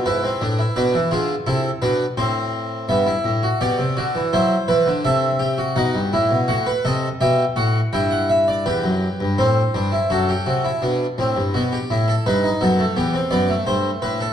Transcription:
<<
  \new Staff \with { instrumentName = "Harpsichord" } { \time 4/4 \key e \phrygian \tempo 4 = 84 << { b'4 b'8 gis'8 a'8 b'8 c''4 | e''4 d''4 c''4 e''4 | fis''4 fis''8 dis''8 e''8 fis''8 g''16 fis''16 e''16 d''16 | b'4 c''4 a'2 |
fis'16 g'8 a'16 b'8 a'8 g'8 d''8 c''8 b'16 a'16 | } \\ { e'16 c'16 d'16 e'16 d'8 f'8 e'8 d'8 c'4 | b16 e'8 fis'16 g'8 fis'8 e'8 b'8 a'8 g'16 fis'16 | dis'8 e'8 fis'16 b'16 a'8 g'8 fis'8 e'4 | g'4 c'8 d'16 e'16 fis'16 g'16 fis'16 e'16 d'8 c'8 |
b8 e'8 dis'16 dis'16 b16 a16 b16 c'16 b16 a4~ a16 | } >> }
  \new Staff \with { instrumentName = "Harpsichord" } { \clef bass \time 4/4 \key e \phrygian gis,8 a,8 b,16 e16 d8 c8 b,8 a,4 | g,8 a,8 b,16 c16 d16 e16 fis8 e16 d16 c4 | b,16 g,16 a,16 b,16 a,8 c8 b,8 a,8 g,4 | e,16 fis,8 g,16 a,8 g,8 fis,8 c8 b,8 a,16 g,16 |
b,8 a,8 g,8 fis,8 e,8 fis,8 g,8 a,8 | }
>>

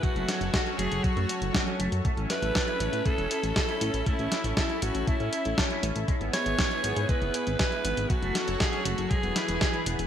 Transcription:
<<
  \new Staff \with { instrumentName = "Alto saxophone" } { \time 4/4 \key a \major \tempo 4 = 119 fis'4 fis'8 gis'8 fis'4 cis'8. r16 | r8 b'4. a'4 a'4 | e'4 e'8 fis'8 e'4 cis'8. r16 | r8 cis''4. b'4 b'4 |
fis'4 gis'8 fis'8 gis'4 gis'8. r16 | }
  \new Staff \with { instrumentName = "Analog synth pad" } { \time 4/4 \key a \major << { <fis fis' cis''>1 | cis'1~ | cis'1 | <b gis'>1 |
<fis fis' cis''>2 <e e' b'>2 | } \\ { a'1 | e'1~ | e'1~ | e'1 |
a'2 gis'2 | } >> }
  \new Staff \with { instrumentName = "Clean electric guitar" } { \time 4/4 \key a \major fis16 a16 cis'16 r16 fis'16 cis'16 a16 r16 fis16 a16 cis'16 r16 fis'16 cis'16 a16 r16 | a16 cis'16 e'16 r16 a'16 e'16 cis'16 r16 a16 cis'16 e'16 r16 a'16 e'16 cis'16 r16 | a16 cis'16 e'16 r16 a'16 e'16 cis'16 r16 a16 cis'16 e'16 r16 a'16 e'16 cis'16 r16 | gis16 b16 e'16 r16 gis'16 e'16 b16 r16 gis16 b16 e'16 r16 gis'16 e'16 b16 r16 |
fis16 a16 cis'16 r16 fis'16 cis'16 a16 r16 gis16 b16 e'16 r16 gis'16 e'16 b16 r16 | }
  \new Staff \with { instrumentName = "Analog synth bass" } { \clef bass \time 4/4 \key a \major r16 fis,,16 r16 fis,,16 r8 fis,,16 fis,,16 r16 fis,16 r16 fis,,16 r8 fis,,16 fis,16 | r16 a,,16 r16 a,,16 r8 a,,16 a,16 r16 e,,16 r16 a,,16 r8 a,,16 a,,16 | r16 a,,16 r16 a,,16 r8 a,,16 a,,16 r16 a,16 r16 a,,16 r8 a,,16 a,,16 | r16 gis,,16 r16 gis,,16 r8 gis,,16 gis,16 r16 fis,,16 r16 gis,,16 r8 gis,,16 gis,,16 |
r16 fis,,16 r16 fis,,16 r8 fis,,16 fis,,16 r16 e,,16 r16 e,,16 r8 e,,16 e,,16 | }
  \new DrumStaff \with { instrumentName = "Drums" } \drummode { \time 4/4 <hh bd>16 hh16 <hh sn>16 hh16 <hh bd sn>16 hh16 hh16 hh16 <hh bd>16 hh16 hh16 hh16 <hh bd sn>16 hh16 hh16 hh16 | <hh bd>16 hh16 <hh sn>16 hh16 <hh bd sn>16 hh16 hh16 hh16 <hh bd>16 hh16 hh16 hh16 <hh bd sn>16 hh16 hh16 hh16 | <hh bd>16 hh16 <hh sn>16 hh16 <hh bd sn>16 hh16 hh16 hh16 <hh bd>16 hh16 hh16 hh16 <hh bd sn>16 hh16 hh16 hh16 | <hh bd>16 hh16 <hh sn>16 hh16 <hh bd sn>16 hh16 hh16 hh16 <hh bd>16 hh16 hh16 hh16 <hh bd sn>16 hh16 hh16 hh16 |
<hh bd>16 hh16 <hh sn>16 hh16 <hh bd sn>16 hh16 hh16 hh16 <hh bd>16 hh16 <hh sn>16 hh16 <hh bd sn>16 hh16 hh16 hh16 | }
>>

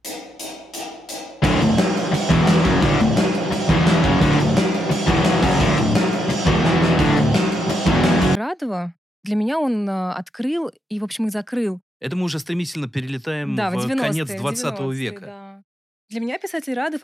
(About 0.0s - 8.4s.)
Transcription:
<<
  \new Staff \with { instrumentName = "Distorted electric guitar" } { \clef bass \time 4/4 \key d \major \tempo 4 = 172 r1 | <d, a, d>8 <d, a,>8 r4. <e, b, e>4 <fis, cis fis>8 | <d, a, d>8 <d, a,>8 r4. <e, b, e>4 <fis, cis fis>8 | <d, a, d>8 <d, a,>8 r4. <e, b, e>4 <fis, cis fis>8 |
<d, a, d>8 <d, a,>8 r4. <e, b, e>8 <e, b, e>4 | <d, a, d>8 <d, a,>8 r4. <e, b, e>4 <fis, cis fis>8 | }
  \new Staff \with { instrumentName = "Distorted electric guitar" } { \clef bass \time 4/4 \key d \major r1 | <d, a, d>8 <d, a,>8 r4. <e, b, e>4 <fis, cis fis>8 | <d, a, d>8 <d, a,>8 r4. <e, b, e>4 <fis, cis fis>8 | <d, a, d>8 <d, a,>8 r4. <e, b, e>4 <fis, cis fis>8 |
<d, a, d>8 <d, a,>8 r4. <e, b, e>8 <e, b, e>4 | <d, a, d>8 <d, a,>8 r4. <e, b, e>4 <fis, cis fis>8 | }
  \new Staff \with { instrumentName = "Overdriven electric guitar" } { \clef bass \time 4/4 \key d \major r1 | <d, a, d>8 <d, a,>8 r4. <e, b, e>4 <fis, cis fis>8 | <d, a, d>8 <d, a,>8 r4. <e, b, e>4 <fis, cis fis>8 | <d, a, d>8 <d, a,>8 r4. <e, b, e>4 <fis, cis fis>8 |
<d, a, d>8 <d, a,>8 r4. <e, b, e>8 <e, b, e>4 | <d, a, d>8 <d, a,>8 r4. <e, b, e>4 <fis, cis fis>8 | }
  \new Staff \with { instrumentName = "Picked electric bass" } { \clef bass \time 4/4 \key d \major r1 | d,,8 d,,8 r4. e,,4 fis,,8 | d,,8 d,,8 r4. e,,4 fis,,8 | d,,8 d,,8 r4. e,,4 fis,,8 |
d,,8 d,,8 r4. e,,8 e,,4 | d,,8 d,,8 r4. e,,4 fis,,8 | }
  \new DrumStaff \with { instrumentName = "Drums" } \drummode { \time 4/4 hh4 hh4 hh4 hh4 | <cymc bd>8 cymc8 <cymc sn>8 cymc8 cymc8 <cymc bd>8 <cymc sn>8 <cymc bd>8 | <cymc bd>8 cymc8 <cymc sn>8 cymc8 cymc8 <cymc bd>8 <cymc sn>8 <cymc bd>8 | <cymc bd>8 cymc8 <cymc sn>8 cymc8 cymc8 <cymc bd>8 <cymc sn>8 <cymc bd>8 |
<cymc bd>8 cymc8 <cymc sn>8 cymc8 cymc8 <cymc bd>8 sn8 sn8 | <cymc bd>8 cymc8 <cymc sn>8 cymc8 cymc8 <cymc bd>8 <cymc sn>8 <cymc bd>8 | }
>>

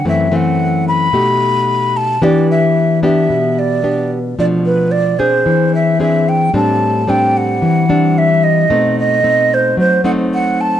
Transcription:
<<
  \new Staff \with { instrumentName = "Flute" } { \time 4/4 \key e \minor \tempo 4 = 111 e''8 fis''4 b''2 a''8 | d''8 e''4 e''4 d''4 r8 | d''8 b'8 d''8 c''4 e''8 e''8 g''8 | a''4 g''8 fis''4. e''8 dis''8~ |
dis''8 dis''4 c''8 c''8 fis''8 fis''8 a''8 | }
  \new Staff \with { instrumentName = "Nylon-string guitar" } { \time 4/4 \key e \minor << { <e a c'>8 <e a c'>4. <a dis' g'>2 | <b d' g'>4. <b d' g'>4. <b d' g'>8 r8 | <f a d'>4. <c' d' gis'>4. <bis d' gis'>4 | <g c' d'>4 <g c' d'>4. <g c' d'>4. |
<a c' dis'>4 <a c' dis'>4. <a c' dis'>4. | } \\ { fis,2 b,2 | e2 b,2 | b,2 e2 | a,2 e2 |
b,2 fis2 | } >> }
>>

